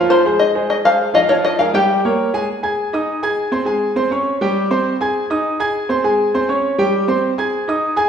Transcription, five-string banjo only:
0.10 C5 C6
0.39 D#5
0.70 D#5
0.85 F5
1.15 D#5
1.29 C#5
1.45 D#5
1.59 F5
1.75 G4 G5

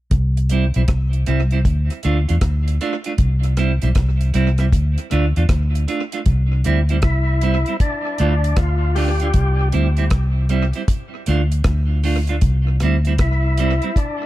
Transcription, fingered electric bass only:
0.12 C2
0.76 B1
0.89 C2
1.28 C2
1.66 D2
2.05 D2
2.30 E2
2.42 D2
3.19 C2
3.83 B1
3.96 C2
4.35 C2
4.73 D2
5.12 D2
5.37 E2
5.50 D2
6.27 C2
6.66 D2
7.04 C2
8.20 D2
8.57 D2
9.35 C2
9.74 D2
10.12 C2
11.28 D2
11.65 D2
12.42 C2
12.82 D2
13.20 C2

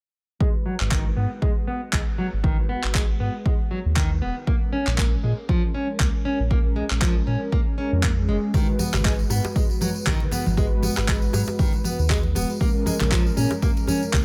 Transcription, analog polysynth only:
0.41 F#4
0.80 G#3 F#4 B4
2.44 B4
2.84 G#3 F#4 B4
4.48 C#4
4.87 G#3 C#4 A#4
6.51 G#3 C#4 A#4
6.91 G#3 C#4 A#4
7.78 G#3 C#4 A#4
8.17 G#3 C#4 G#4
8.54 G#3 B4
8.94 G#3 F#4 B4
10.58 G#3 F#4 B4
10.97 G#3 F#4 B4
12.61 G#3 C#4 A#4
13.01 G#3 C#4 A#4

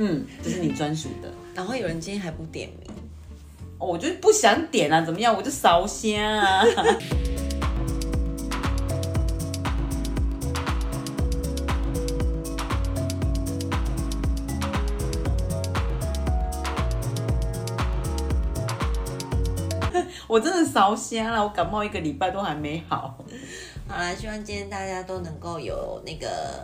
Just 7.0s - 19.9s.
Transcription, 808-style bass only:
7.12 C#2
7.88 G#1
8.65 F#2
9.91 G#1
10.42 E2
11.19 C#2
11.95 G#1
12.71 F#2
13.98 G#1
14.49 E2
15.00 G#1
15.13 G#1
15.25 F#2
16.01 C#2
16.78 A#2
18.05 C#2
18.56 A#2
19.32 F#2

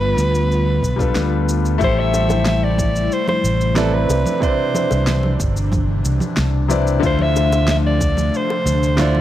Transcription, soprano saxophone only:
Already playing: B4
1.84 C5
2.00 E5
2.48 E5
2.64 D5
3.13 C5
3.29 C5
3.77 A4
3.94 B4
4.43 C5
7.06 C5
7.22 E5
7.71 E5
7.87 D5
8.37 C5
9.00 D5

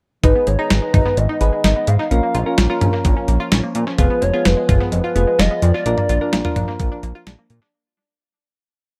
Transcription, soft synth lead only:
0.23 B4
0.47 C#5
0.70 B4
1.17 D#5
1.64 D#5
1.88 F5
3.99 B4
4.22 C#5
4.46 B4
4.92 B4
5.39 D#5
5.63 D5

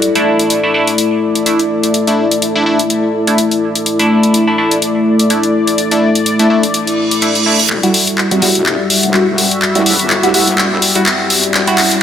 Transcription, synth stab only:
0.15 A3 D4 E4
0.63 A3 D4 E4
0.74 A3 D4 E4
1.46 A3 D4 E4
2.07 A3 D4 E4
2.55 A3 D4 E4
2.66 A3 D4 E4
3.27 A3 D4 E4
3.99 A3 D4 E4
4.47 A3 D4 E4
4.58 A3 D4 E4
5.30 A3 D4 E4
5.91 A3 D4 E4
6.39 A3 D4 E4
6.50 A3 D4 E4
7.22 A3 D4 E4
7.46 A3 D4 E4
7.83 G3 E4 F#4
8.31 G3 E4 F#4
8.42 G3 E4 F#4
9.14 G3 E4 F#4
9.75 G3 E4 F#4
10.23 G3 E4 F#4
10.34 G3 E4 F#4
10.95 G3 E4 F#4
11.67 G3 E4 F#4

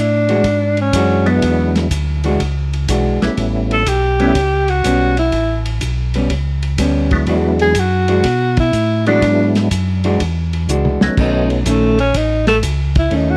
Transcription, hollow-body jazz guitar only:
0.29 E3 G#3 D4 F#4
0.94 E3 G#3 D4 F#4
2.24 E3 G#3 D4 F#4
2.89 E3 G#3 D4 F#4
4.20 G3 B3 C#4
4.84 G3 B3 C#4
6.15 G3 B3 C#4
6.79 G3 B3 C#4
7.28 E3 G#3 D4 F#4
8.09 E3 G#3 D4 F#4
9.07 E3 G#3 D4 F#4
10.05 E3 G#3 D4 F#4
10.69 E3 G#3 D4 F#4
11.18 D#3 A3 C#4
11.66 D#3 A3 C#4
13.11 D#3 A3 C#4

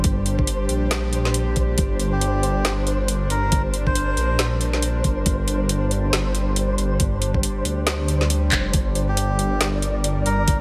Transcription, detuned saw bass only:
Already playing: G1
0.69 A#1
1.78 G1
2.65 G1
3.30 G1
4.17 A#1
5.04 G1
5.26 G1
6.13 G1
6.78 G1
7.65 D2
8.52 F1
8.74 G1
9.61 G1
10.26 G1

